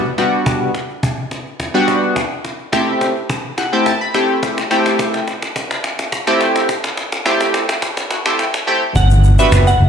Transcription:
0.05 cajon slap
0.18 synth keys G3 B3 D4 F#4, cajon slap
0.33 cajon slap
0.46 cajon bass, cajon slap
0.61 cajon slap
0.75 cajon slap
0.90 cajon slap
1.03 cajon bass, cajon slap
1.18 cajon slap
1.31 cajon slap
1.46 cajon slap
1.60 cajon bass, cajon slap
1.74 synth keys G3 B3 D4 F#4, cajon slap
1.88 cajon slap
2.03 cajon slap
2.16 cajon bass, cajon slap
2.31 cajon slap
2.45 cajon slap
2.59 cajon slap
2.72 synth keys A3 C4 E4 G4, cajon bass, cajon slap
2.88 cajon slap
3.01 cajon slap
3.16 cajon slap
3.30 cajon bass, cajon slap
3.45 cajon slap
3.57 synth keys E4 G4 F#5, cajon slap
3.72 synth keys A3 C4 E4 G4 G5, cajon slap
3.86 synth keys A5, cajon bass, cajon slap
4.01 synth keys B5, cajon slap
4.14 synth keys A3 C4 E4 G4, cajon slap
4.29 cajon slap
4.43 cajon bass, cajon slap
4.58 cajon slap
4.71 synth keys A3 C4 E4 G4, cajon slap
4.86 cajon slap
4.99 cajon bass, cajon slap
5.14 cajon slap
5.28 cajon slap
5.42 cajon slap
5.56 cajon bass, cajon slap
5.71 cajon slap
5.84 cajon slap
5.99 cajon slap
6.12 cajon bass, cajon slap
6.27 synth keys A3 C4 E4 G4, cajon slap
6.41 cajon slap
6.56 cajon slap
6.69 cajon bass, cajon slap
6.84 cajon slap
6.97 cajon slap
7.12 cajon slap
7.25 synth keys A3 C4 E4 G4, cajon bass, cajon slap
7.41 cajon slap
7.54 cajon slap
7.69 cajon slap
7.82 cajon bass, cajon slap
7.97 cajon slap
8.10 synth keys E4 F#4, cajon slap
8.25 synth keys A3 C4 E4 G4, cajon slap
8.39 cajon slap
8.54 cajon slap
8.67 synth keys A3 C4 E4 G4
8.82 cajon slap
8.95 fingered electric bass G1, synth pluck F#5, cajon bass, impact, shaker
9.10 cajon slap, shaker
9.24 cajon slap, shaker
9.39 synth keys B3 D4 F#4 G4 B4, synth pluck E5, cajon slap, shaker
9.52 fingered electric bass F#1, cajon bass, cajon slap, shaker
9.67 synth pluck F#5, cajon slap, shaker
9.80 fingered electric bass F#1, cajon slap

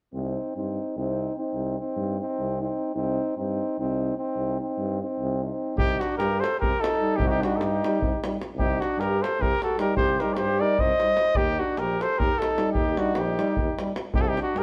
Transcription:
0.13 tuba C2, trombone C4, euphonium D#4
0.56 tuba G2, trombone C4, euphonium D#4
0.97 tuba C2, trombone C4, euphonium D#4
1.37 trombone C4, euphonium D#4
1.54 tuba C2
1.79 trombone C4, euphonium D#4
1.96 tuba G2
2.20 trombone C4, euphonium D#4
2.39 tuba C2
2.60 trombone C4, euphonium D#4
2.95 tuba C2, trombone C4, euphonium D#4
3.37 tuba G2, trombone C4, euphonium D#4
3.79 tuba C2, trombone C4, euphonium D#4
4.17 trombone C4, euphonium D#4
4.36 tuba C2
4.60 trombone C4, euphonium D#4
4.77 tuba G2
5.02 trombone C4, euphonium D#4
5.20 tuba C2
5.40 trombone C4, euphonium D#4
5.77 tuba C2, flugelhorn D#4, trumpet G4, davul low
5.90 davul high
6.00 flugelhorn D4, trumpet F#4, davul high
6.18 tuba G2, flugelhorn G4, trumpet A#4, davul high
6.40 flugelhorn A4, trumpet C5, davul high
6.59 tuba C2, flugelhorn G4, trumpet A#4, davul low
6.80 flugelhorn D#4, trumpet A4, davul high
6.93 davul high
7.01 trombone G3, euphonium D#4
7.16 tuba C2, flugelhorn D#4, trumpet G4, davul low
7.26 flugelhorn D#4, trumpet F#4 G4
7.31 davul high
7.41 trombone G3, flugelhorn D4, euphonium D#4, trumpet F#4, davul high
7.54 flugelhorn D#4 F#4, trumpet A4
7.58 tuba G2, trumpet G4, davul high
7.84 trombone G3, euphonium D#4, davul high
8.00 tuba C2, davul low
8.23 trombone G3, euphonium D#4, davul high
8.32 davul high
8.41 davul high
8.55 tuba C2, flugelhorn D#4, trumpet G4, davul low
8.71 davul high
8.80 flugelhorn D4, trumpet F#4, davul high
8.98 tuba G2, flugelhorn G4, trumpet A#4, davul high
9.22 flugelhorn A4, trumpet C5, davul high
9.39 tuba C2, flugelhorn G4, trumpet A#4, davul low
9.62 flugelhorn F#4, trumpet A4, davul high
9.71 davul high
9.78 trombone G3, euphonium D#4, flugelhorn G4, trumpet A#4, davul high
9.95 tuba C2, flugelhorn G4, trumpet C5, davul low
10.09 davul high
10.19 trombone G3, euphonium D#4, flugelhorn G4, trumpet A#4, davul high
10.29 davul high
10.33 flugelhorn A#4, trumpet C5 D5, davul high
10.38 tuba G2, flugelhorn G4
10.60 trombone G3, euphonium D#4, flugelhorn A#4, trumpet D5
10.79 tuba C2, flugelhorn C5, trumpet D#5, davul low
11.00 trombone G3, euphonium D#4, davul high
11.17 davul high
11.28 davul high
11.35 tuba D#2, flugelhorn D#4, trumpet G4, davul low
11.49 davul high
11.58 flugelhorn D4, trumpet F#4
11.77 tuba A#1, flugelhorn G4, trumpet A#4, davul high
12.00 flugelhorn A4, trumpet C5, davul high
12.18 tuba D#2, flugelhorn G4, trumpet A#4, davul low
12.38 flugelhorn D#4, trumpet A4, davul high
12.50 davul high
12.57 trombone G3, euphonium D#4, davul high
12.73 tuba D#2, flugelhorn D#4, trumpet G4, davul low
12.86 davul high
12.96 trombone G3, flugelhorn D4, euphonium D#4, trumpet F#4, davul high
13.15 tuba A#1, flugelhorn D#4, trumpet G4, davul high
13.38 trombone G3, euphonium D#4, davul high
13.57 tuba D#2, davul low
13.78 trombone G3, euphonium D#4, davul high
13.88 davul high
13.96 davul high
14.14 tuba C2, flugelhorn D#4, trumpet G4, davul low
14.20 flugelhorn F#4, trumpet A4
14.26 flugelhorn D#4, trumpet G4, davul high
14.37 flugelhorn D4, davul high
14.42 trumpet F#4
14.55 tuba G2, flugelhorn G4, trumpet A#4, davul high

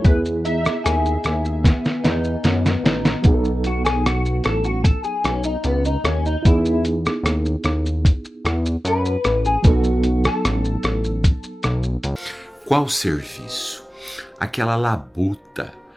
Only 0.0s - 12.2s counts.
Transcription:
Already playing: clean electric guitar A3 D#4
0.02 analog synth bass E2, reed electric piano B3 E4, synth keys B4, kick, closed hi-hat, shaker
0.07 reed electric piano G#4
0.25 shaker
0.45 clean electric guitar D#4, synth keys E5, closed hi-hat, shaker
0.65 cross-stick, shaker
0.84 analog synth bass D#2, clean electric guitar G#4, cross-stick, closed hi-hat, shaker
1.06 shaker
1.24 analog synth bass D#2, cross-stick, closed hi-hat, shaker
1.45 shaker
1.64 clean electric guitar B3, kick, snare, closed hi-hat, shaker
1.85 snare, shaker
2.04 analog synth bass E2, clean electric guitar D#4, snare, closed hi-hat, shaker
2.24 shaker
2.44 analog synth bass F#2, clean electric guitar B3, snare, closed hi-hat, shaker
2.66 snare, shaker
2.83 analog synth bass A1, clean electric guitar D#4, snare, closed hi-hat, shaker
3.05 snare, shaker
3.22 analog synth bass B1, reed electric piano F#3 B3 D#4, kick, closed hi-hat, shaker
3.27 reed electric piano G#4
3.34 reed electric piano A4
3.45 shaker
3.64 clean electric guitar F#4, closed hi-hat, shaker
3.85 clean electric guitar G#4, cross-stick, shaker
4.06 clean electric guitar F#4, cross-stick, closed hi-hat, shaker
4.25 shaker
4.44 analog synth bass A1, clean electric guitar A4, cross-stick, closed hi-hat, shaker
4.64 clean electric guitar F#4, shaker
4.84 clean electric guitar A4, kick, closed hi-hat, shaker
5.04 clean electric guitar G#4, shaker
5.24 analog synth bass B1, clean electric guitar C#4, cross-stick, closed hi-hat, shaker
5.43 clean electric guitar D#4, shaker
5.64 analog synth bass C#2, clean electric guitar B3, closed hi-hat, shaker
5.85 clean electric guitar D#4, shaker
6.04 analog synth bass D#2, clean electric guitar C#4, cross-stick, closed hi-hat, shaker
6.26 clean electric guitar D#4, shaker
6.43 analog synth bass E2, reed electric piano B3 D#4 E4, clean electric guitar E4, kick, closed hi-hat, shaker
6.48 reed electric piano G#4
6.65 shaker
6.85 closed hi-hat, shaker
7.06 cross-stick, shaker
7.24 analog synth bass D#2, cross-stick, closed hi-hat, shaker
7.45 shaker
7.64 analog synth bass D#2, cross-stick, closed hi-hat, shaker
7.86 shaker
8.05 kick, closed hi-hat, shaker
8.25 shaker
8.45 analog synth bass E2, cross-stick, closed hi-hat, shaker
8.66 shaker
8.85 analog synth bass F#2, clean electric guitar B4, closed hi-hat, shaker
9.05 shaker
9.24 analog synth bass A1, cross-stick, closed hi-hat, shaker
9.45 clean electric guitar G#4, shaker
9.62 analog synth bass B1, reed electric piano F#3 B3, clean electric guitar F#4, kick, closed hi-hat, shaker
9.66 reed electric piano D#4 A4
9.84 shaker
10.03 closed hi-hat, shaker
10.24 clean electric guitar A4, cross-stick, shaker
10.45 analog synth bass A1, cross-stick, closed hi-hat, shaker
10.65 shaker
10.83 analog synth bass A1, cross-stick, closed hi-hat, shaker
11.04 shaker
11.24 kick, closed hi-hat, shaker
11.43 shaker
11.63 analog synth bass B1, cross-stick, closed hi-hat, shaker
11.83 shaker
12.03 analog synth bass C#2, closed hi-hat, shaker

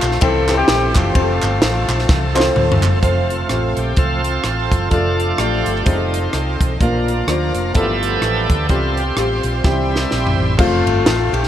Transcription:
Already playing: tonewheel organ F3 A3 C4 A4, saxophone section A3 C4 F4
0.02 fingered electric bass A#1, clap, ride bell
0.11 snare
0.21 fingered electric bass C2, upright piano C3 C4 E4 G4 C5, tonewheel organ E3 G3 C4 G4, saxophone section C4 E4 A4, kick, ride bell
0.48 upright piano C4 E4 G4 B4, snare, clap, ride bell
0.55 saxophone section C4 E4 G4, upright piano C5
0.68 fingered electric bass A#1, snare, ride bell
0.95 fingered electric bass F#1, saxophone section A3 C4 F4, kick, clap, ride bell
1.14 fingered electric bass F1, tonewheel organ F3 A3 C4 A4, upright piano C4 F4 G4 C5, kick, ride bell
1.21 upright piano A4
1.42 fingered electric bass G1, clap, ride bell
1.61 fingered electric bass A1, snare, ride bell
1.88 fingered electric bass A#1, clap, ride bell
1.99 snare
2.09 fingered electric bass C2, kick, snare
2.34 upright piano C4 F4 A4 C5, clap
2.40 snare
2.56 fingered electric bass D2, mid tom
2.72 floor tom
2.83 fingered electric bass F#1, clap
3.01 fingered electric bass F1, tonewheel organ F3 A3 C4 F4, upright piano C4 F4 A4 C5, string section F4 A4 C5 F5, kick, closed hi-hat
3.30 closed hi-hat
3.49 fingered electric bass A1, upright piano C4 F4 A4 C5, cross-stick, closed hi-hat
3.77 fingered electric bass A#1, tonewheel organ G4, closed hi-hat
3.97 fingered electric bass C2, tonewheel organ F3 A3 C4 F4 A4, kick, closed hi-hat
4.24 closed hi-hat
4.44 fingered electric bass A1, tonewheel organ C4 F4 A4, cross-stick, closed hi-hat
4.72 fingered electric bass F#1, kick, closed hi-hat
4.90 fingered electric bass F1, tonewheel organ F3 A3 D4 F4 A4, upright piano A3 D4 F4 A4, string section D5, kick, closed hi-hat
5.20 closed hi-hat
5.38 fingered electric bass A1, upright piano A3 D4 F4 A4, tonewheel organ D4 G4, cross-stick, closed hi-hat
5.66 fingered electric bass G1, closed hi-hat
5.76 cross-stick
5.84 fingered electric bass F1, tonewheel organ G3 A3 C4 D#4 F4, upright piano C4 D#4 F4 G#4, string section A4 C5 D#5, kick, closed hi-hat
5.92 upright piano A4
6.14 closed hi-hat
6.33 fingered electric bass C2, cross-stick, closed hi-hat
6.61 fingered electric bass B1, kick, closed hi-hat
6.81 fingered electric bass A#1, upright piano A#2 A#3 D4 F4 A#4, tonewheel organ F3 A#3 D4 F4, string section A#4 D5 A#5, kick, closed hi-hat
7.08 closed hi-hat
7.27 fingered electric bass D2, upright piano A#3 D4 F4 C5, cross-stick, closed hi-hat
7.54 fingered electric bass F1, closed hi-hat
7.74 fingered electric bass G1, upright piano G2 B3 E4 F4 A4, tonewheel organ F3 A3 B3 D4 G4 A4 E5, string section B4 E5 A5, kick, closed hi-hat
8.03 cross-stick, closed hi-hat
8.21 fingered electric bass A1, cross-stick, closed hi-hat
8.50 fingered electric bass D2, kick, closed hi-hat
8.69 fingered electric bass C2, upright piano C3 G3 C4 F4 G4, tonewheel organ G3 C4 F4 A4, string section C5 F5 G5 C6, kick, closed hi-hat
8.91 tonewheel organ A4
8.97 tonewheel organ C4 G4, closed hi-hat
9.16 fingered electric bass A1, upright piano G3 C4 F4 G4, cross-stick, closed hi-hat
9.43 fingered electric bass A#1, closed hi-hat
9.63 fingered electric bass C2, upright piano C3 G3 C4 E4 G4, tonewheel organ G3 C4 E4 G4, string section E5, kick, snare
9.96 snare
10.02 tonewheel organ A4
10.11 fingered electric bass A#1, tonewheel organ C4 E4 G4, snare
10.27 floor tom
10.39 fingered electric bass A1
10.57 fingered electric bass F1, tonewheel organ A3 C4 F4, upright piano A3 C4 F4 G#4 C5, saxophone section A3 C4 F4, kick, crash
10.65 upright piano A4
10.86 fingered electric bass G1, ride bell
11.06 fingered electric bass A1, snare, ride bell
11.32 fingered electric bass A#1, saxophone section G4, ride bell
11.43 snare

